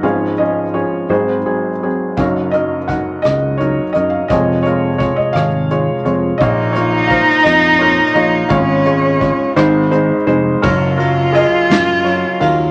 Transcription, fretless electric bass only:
\new Staff \with { instrumentName = "Fretless electric bass" } { \clef bass \time 6/8 \key ges \lydian \tempo 4. = 57 aes,4. aes,8 r4 | ges,4. des,4 ges,8 | f,4. aes,,4 f,8 | bes,,4. f,4 bes,,8 |
aes,,4. aes,,4 f,,8 | ges,,4. ges,4 ees,8 | }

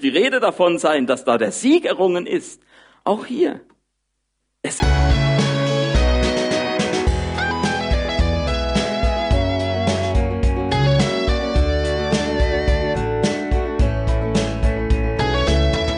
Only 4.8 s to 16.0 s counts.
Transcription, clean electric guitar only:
\new Staff \with { instrumentName = "Clean electric guitar" } { \time 4/4 \key e \major \tempo 4 = 107 <cis e a cis' e'>8 <e a cis' e'>8 <cis e a cis' e'>16 <a cis' e'>8. <b, fis b dis' fis'>16 <b dis' fis'>16 <fis b dis' fis'>8 <b, fis b dis' fis'>16 <b dis' fis'>16 <fis b dis' fis'>16 <b dis' fis'>16 | e,8 gis'8 b8 gis8 b8 e8 gis8 gis'8 | fis,8 fis'8 cis'8 ais8 cis'8 fis8 ais8 fis'8 | d8 fis'8 d'8 a8 d'8 d8 a8 fis'8 |
a,8 e'8 cis'8 a8 cis'8 e8 a8 e'8 | }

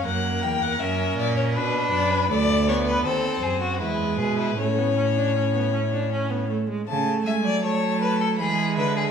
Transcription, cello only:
\new Staff \with { instrumentName = "Cello" } { \clef bass \time 3/4 \key fis \phrygian \tempo 4 = 79 fis,8 e,8 fis,8 ais,8 b,8 fis,8 | \key a \major d,4 dis,8 fis,8 e,8 b,8 | a,2~ a,8 r8 | cis8 gis16 fis4~ fis16 e8 d8 | }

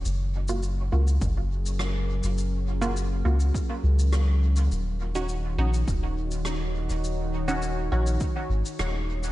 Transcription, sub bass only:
\new Staff \with { instrumentName = "Sub bass" } { \clef bass \time 4/4 \key ees \minor \tempo 4 = 103 ges,,4. des,8 ges,,4.~ ges,,16 ges,,16~ | ges,,4. des,8 r8 des,4. | ees,,4. bes,,8 ees,,4.~ ees,,16 ees,,16~ | ees,,4. bes,,8 r8 aes,,16 r16 ees,,4 | }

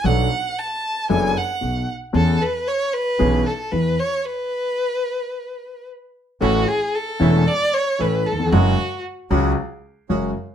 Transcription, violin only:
\new Staff \with { instrumentName = "Violin" } { \time 4/4 \key a \major \tempo 4 = 114 fis''4 a''4 gis''8 fis''4 r8 | a'8 b'8 cis''8 b'4 a'8 b'8 cis''8 | b'2. r4 | fis'8 gis'8 a'4 d''8 cis''8 b'8 a'8 |
fis'4 r2. | }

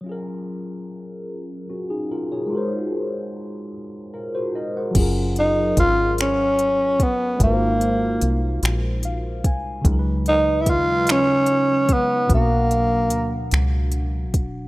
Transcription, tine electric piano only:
\new Staff \with { instrumentName = "Tine electric piano" } { \time 6/8 \key fis \major \tempo 4. = 49 << { r2 <cis' fis'>16 <dis' gis'>16 <eis' ais'>16 <gis' cis''>16~ | <gis' cis''>16 r4. r16 <eis' ais'>16 <fis' bis'>16 <ais' dis''>16 <bis' fis''>16~ | <bis' fis''>16 r2 r8. | r2 eis''8 gis''8 |
r2. | r2. | } \\ { <fis cis' eis' gis' ais'>2. | <gis dis' eis' fis' ais' bis'>2. | <fis cis' eis' gis' ais'>2. | <gis dis' eis' fis' ais' b' bis'>2. |
<cis fis gis dis' ais' b'>2. | <b, fis d' fis' fis''>2. | } >> }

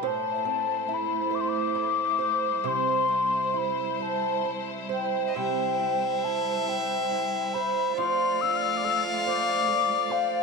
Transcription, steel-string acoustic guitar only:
\new Staff \with { instrumentName = "Steel-string acoustic guitar" } { \time 6/8 \key c \major \tempo 4. = 46 <a, c''>8 c'8 e'8 c''8 e'8 c''8 | <c c''>8 c'8 e'8 c''8 e'8 c''8 | <c c''>8 c'8 e'8 c''8 e'8 c''8 | <f c''>8 d'8 a'8 c''8 a'8 c''8 | }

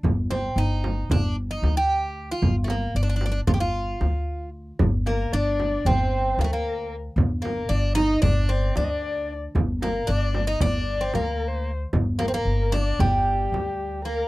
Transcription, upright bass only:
\new Staff \with { instrumentName = "Upright bass" } { \clef bass \time 9/8 \tempo 4. = 76 g,,4 g,,4 g,,4 d,4. | g,,4 g,,4 g,,4 d,4. | g,,4 g,,4 g,,4 d,4. | g,,4 g,,4 g,,4 d,4. |
g,,4 g,,4 g,,4 d,4. | g,,4 g,,4 g,,4 d,4. | }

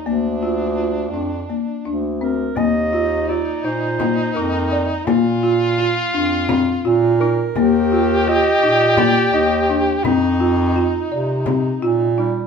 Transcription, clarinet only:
\new Staff \with { instrumentName = "Clarinet" } { \time 7/8 \key bes \major \tempo 4 = 84 r2. bes'8 | ees''4 d''8 c''4 bes'8. r16 | r2. bes'8~ | bes'4 ees''4 d''8 ees''8. r16 |
r2. g8 | }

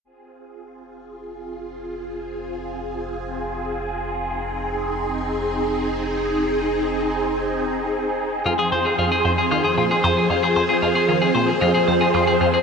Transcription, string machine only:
\new Staff \with { instrumentName = "String machine" } { \time 4/4 \key f \minor \tempo 4 = 114 << { <c' aes'>1~ | <c' aes'>1~ | <c' aes'>1~ | <c' aes'>1 |
<f, f c' c''>1~ | <f, f c' c''>1 | } \\ { f'1~ | f'1 | ees'1~ | ees'1 |
aes'1~ | aes'1 | } >> }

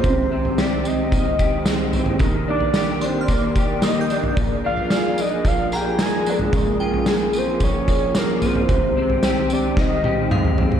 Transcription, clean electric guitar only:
\new Staff \with { instrumentName = "Clean electric guitar" } { \time 4/4 \key aes \lydian \tempo 4 = 111 c8 c'8 g'8 c'8 ees8 g'8 aes8 c'8 | ees8 d'8 g'8 d'8 bes8 g'8 bes8 d'8 | bes,8 d'8 aes'8 d'8 f8 aes'8 aes8 d'8 | des8 f'8 aes'8 f'8 f8 aes'8 bes8 f'8 |
c8 c'8 g'8 c'8 ees8 g'8 aes8 c'8 | }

